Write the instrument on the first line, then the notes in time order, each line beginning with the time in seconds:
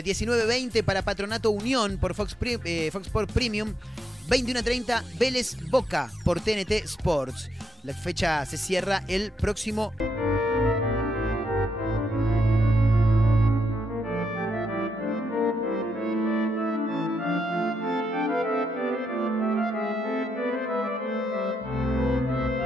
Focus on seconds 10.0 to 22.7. pipe organ
10.16 G1 G2 D4 A#4 D5
10.48 A1 A2 C4
10.64 E5
10.80 A#1 A#2 A#3 G4 D5
10.96 D4
11.13 A1 A2 E4 C5
11.29 F4
11.44 G1 G2 G4 A#4
11.76 A1 A2 E4 C5
11.93 D4
12.09 A1 A2 C#4 E4 C#5
12.25 F4
12.41 E4
12.57 D4
12.73 C#4
12.89 F4
13.04 E4
13.21 D4
13.37 C#4
13.70 A3
13.87 A#3
14.03 F3 A4 D5
14.35 A3 G4
14.51 F4 E5
14.67 G3 E4 D5
14.99 A3 D4 C5
15.15 C4
15.30 A#3 D4 A#4
15.61 G3 E4 C5
15.77 F4
15.93 A3 E4 C#5
16.24 D5
16.56 A3 E4 E5
16.72 D4
16.87 E3 C#4 A5
17.03 E4
17.18 F3 D4 F5
17.50 A3 F4
17.80 C4 A4 A5
18.12 D4 G5
18.28 B4 F5
18.43 C4 A4 E5
18.75 B3 G4 D5
18.91 C5
19.07 A3 F4 D5
19.39 G4 E5
19.56 F5
19.72 G#3 G#4 E5
20.03 C4 A4
20.35 B3 B4 D5
20.51 C5
20.67 G#3 B4 E5
20.83 D5
20.98 A3 C5
21.31 G3 E5
21.63 C2 C3 A3 A4 C5
21.95 B4
22.11 B3
22.27 B1 B2 A3 C5 E5
22.59 A1 A2 G3 F5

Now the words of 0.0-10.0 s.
19.20 para Patronato Unión por Fox, eh, Fox Sport Premium. 21.30 Vélez Boca por TNT Sports. La fecha se cierra el próximo